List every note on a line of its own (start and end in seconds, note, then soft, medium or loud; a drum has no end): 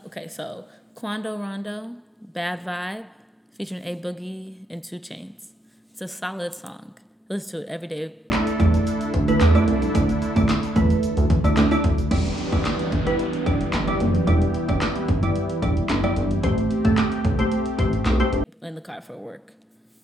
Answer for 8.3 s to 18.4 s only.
8.30 12.07 D3 medium
8.30 8.42 A3 medium
8.30 12.07 D4 medium
8.30 8.42 E4 medium
8.30 12.07 E4 medium
8.30 12.07 A4 medium
8.30 8.42 D5 loud
8.30 snare loud
8.30 clap loud
8.30 closed hi-hat medium
8.30 shaker medium
8.47 closed hi-hat medium
8.47 shaker soft
8.59 8.77 E2 loud
8.59 8.98 A3 medium
8.59 8.98 E4 medium
8.59 8.98 D5 loud
8.59 kick medium
8.59 closed hi-hat medium
8.59 shaker medium
8.74 closed hi-hat medium
8.74 shaker soft
8.87 closed hi-hat loud
8.87 shaker medium
9.01 closed hi-hat medium
9.01 shaker medium
9.14 9.31 D2 medium
9.14 kick medium
9.14 closed hi-hat medium
9.28 9.42 A3 medium
9.28 9.42 E4 medium
9.28 9.43 B4 medium
9.28 closed hi-hat medium
9.28 shaker medium
9.41 9.58 E2 medium
9.41 snare medium
9.41 clap loud
9.41 closed hi-hat medium
9.41 shaker medium
9.55 9.77 A3 medium
9.55 9.77 E4 medium
9.55 9.77 D5 loud
9.55 closed hi-hat soft
9.55 shaker soft
9.68 9.85 C2 medium
9.68 closed hi-hat medium
9.82 closed hi-hat medium
9.82 shaker medium
9.95 10.12 D2 loud
9.95 10.18 A3 medium
9.95 10.18 E4 medium
9.95 10.18 D5 loud
9.95 kick loud
9.95 closed hi-hat loud
9.95 shaker medium
10.09 closed hi-hat medium
10.09 shaker soft
10.22 closed hi-hat medium
10.22 shaker medium
10.36 10.44 D2 loud
10.36 10.58 A3 medium
10.36 10.58 E4 medium
10.36 10.59 D5 loud
10.36 kick loud
10.36 closed hi-hat medium
10.36 shaker medium
10.49 snare loud
10.49 clap loud
10.49 closed hi-hat medium
10.49 shaker medium
10.63 closed hi-hat medium
10.63 shaker soft
10.76 10.93 E2 medium
10.76 11.14 A3 medium
10.76 11.14 E4 medium
10.76 11.14 B4 loud
10.76 kick medium
10.76 closed hi-hat medium
10.76 shaker medium
10.90 closed hi-hat medium
10.90 shaker medium
11.03 closed hi-hat loud
11.03 shaker medium
11.17 11.25 D2 medium
11.17 closed hi-hat medium
11.17 shaker soft
11.30 11.39 E2 medium
11.30 kick medium
11.30 closed hi-hat medium
11.44 11.52 D2 medium
11.44 11.58 A3 medium
11.44 11.59 E4 medium
11.44 11.59 D5 medium
11.44 closed hi-hat medium
11.44 shaker medium
11.57 11.66 D2 medium
11.57 snare medium
11.57 clap loud
11.57 closed hi-hat medium
11.57 shaker medium
11.71 11.94 A3 medium
11.71 11.94 E4 medium
11.71 11.94 D5 loud
11.71 closed hi-hat medium
11.71 shaker medium
11.84 12.01 D2 medium
11.84 kick loud
11.84 closed hi-hat medium
11.98 closed hi-hat medium
11.98 shaker medium
12.11 12.28 E1 loud
12.11 16.40 E3 medium
12.11 12.34 G3 medium
12.11 16.40 B3 medium
12.11 14.25 D4 medium
12.11 12.34 E4 medium
12.11 16.40 G4 medium
12.11 12.34 D5 medium
12.11 kick loud
12.11 closed hi-hat medium
12.11 crash medium
12.11 downlifter medium
12.25 closed hi-hat medium
12.38 closed hi-hat medium
12.52 12.60 E1 loud
12.52 12.82 G3 medium
12.52 12.82 E4 medium
12.52 12.82 D5 medium
12.52 kick medium
12.52 closed hi-hat medium
12.65 snare loud
12.65 clap loud
12.65 closed hi-hat medium
12.79 closed hi-hat medium
12.92 13.09 G1 loud
12.92 kick medium
12.92 closed hi-hat medium
13.06 13.29 G3 medium
13.06 13.29 E4 medium
13.06 13.29 B4 medium
13.06 closed hi-hat medium
13.19 closed hi-hat medium
13.33 closed hi-hat medium
13.46 13.63 E1 medium
13.46 13.69 G3 medium
13.46 13.69 E4 medium
13.46 13.69 D5 loud
13.46 kick medium
13.46 closed hi-hat medium
13.61 closed hi-hat medium
13.73 13.90 G1 loud
13.73 snare medium
13.73 clap loud
13.73 closed hi-hat medium
13.87 14.10 G3 medium
13.87 14.10 E4 medium
13.87 14.10 D5 loud
13.87 closed hi-hat soft
14.00 14.17 F#1 medium
14.00 closed hi-hat medium
14.15 closed hi-hat medium
14.27 14.44 E1 loud
14.27 14.50 G3 medium
14.27 14.50 E4 medium
14.27 16.42 E4 medium
14.27 14.50 D5 medium
14.27 closed hi-hat medium
14.42 closed hi-hat medium
14.54 closed hi-hat medium
14.68 14.77 E1 loud
14.68 14.98 G3 medium
14.68 14.98 E4 medium
14.68 14.99 D5 medium
14.68 kick medium
14.68 closed hi-hat medium
14.81 snare loud
14.81 clap loud
14.81 closed hi-hat medium
14.96 closed hi-hat medium
15.08 15.25 G1 loud
15.08 kick medium
15.08 closed hi-hat medium
15.23 15.45 G3 medium
15.23 15.45 E4 medium
15.23 15.45 D5 medium
15.23 closed hi-hat medium
15.36 closed hi-hat medium
15.50 closed hi-hat medium
15.62 15.79 E1 loud
15.62 15.85 G3 medium
15.62 15.85 E4 medium
15.62 15.85 D5 loud
15.62 kick medium
15.62 closed hi-hat medium
15.77 closed hi-hat soft
15.89 16.06 G1 medium
15.89 snare medium
15.89 clap loud
15.89 closed hi-hat medium
16.04 16.26 G3 medium
16.04 16.26 E4 medium
16.04 16.26 D5 loud
16.04 closed hi-hat soft
16.16 16.33 G1 medium
16.16 closed hi-hat medium
16.31 closed hi-hat medium
16.43 16.60 A1 loud
16.43 16.66 A3 medium
16.43 18.44 A3 medium
16.43 18.44 C4 medium
16.43 18.44 G4 medium
16.43 16.66 G4 medium
16.43 16.66 C5 loud
16.43 kick loud
16.43 closed hi-hat loud
16.58 closed hi-hat medium
16.71 closed hi-hat medium
16.85 16.93 A1 loud
16.85 17.15 A3 medium
16.85 17.15 G4 medium
16.85 17.15 A4 loud
16.85 kick medium
16.85 closed hi-hat medium
16.98 snare loud
16.98 clap loud
16.98 closed hi-hat medium
17.12 closed hi-hat medium
17.25 17.41 B1 loud
17.25 kick medium
17.25 closed hi-hat medium
17.39 17.61 A3 medium
17.39 17.61 G4 medium
17.39 17.61 C5 loud
17.39 closed hi-hat medium
17.52 closed hi-hat medium
17.66 closed hi-hat medium
17.78 17.95 A1 medium
17.78 18.01 A3 medium
17.78 18.01 G4 medium
17.78 18.02 C5 loud
17.78 kick medium
17.78 closed hi-hat medium
17.93 closed hi-hat soft
18.05 18.22 B1 medium
18.05 snare medium
18.05 clap loud
18.05 closed hi-hat medium
18.20 18.42 A3 medium
18.20 18.42 G4 medium
18.20 18.42 C5 loud
18.20 closed hi-hat soft
18.33 18.44 G1 medium
18.33 closed hi-hat medium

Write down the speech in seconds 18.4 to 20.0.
in the car for work.